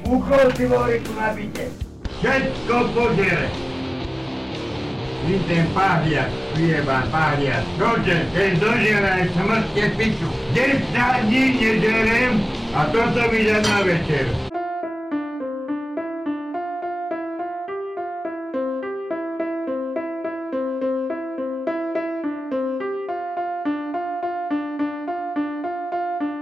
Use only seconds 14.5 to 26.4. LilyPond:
\new Staff \with { instrumentName = "Grand piano" } { \time 7/4 \key c \mixolydian \tempo 4 = 106 f'8 e'8 d'8 c'8 d'8 e'8 d'8 f'8 f'8 e'8 f'8 g'8 f'8 e'8 | c'8 g'8 e'8 e'8 c'8 e'8 e'8 c'8 c'8 e'8 c'8 e'8 e'8 d'8 | c'8 g'8 f'8 f'8 d'8 f'8 f'8 d'8 d'8 f'8 d'8 f'8 f'8 d'8 | }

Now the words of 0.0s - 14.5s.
Uchol si vo reku nabite. Všetko požere. Vy ten pahliac, vyjebán pahliac. Čože, keď dožeraj smrťte piču. 10 dní nežerem a toto mi dá na večer.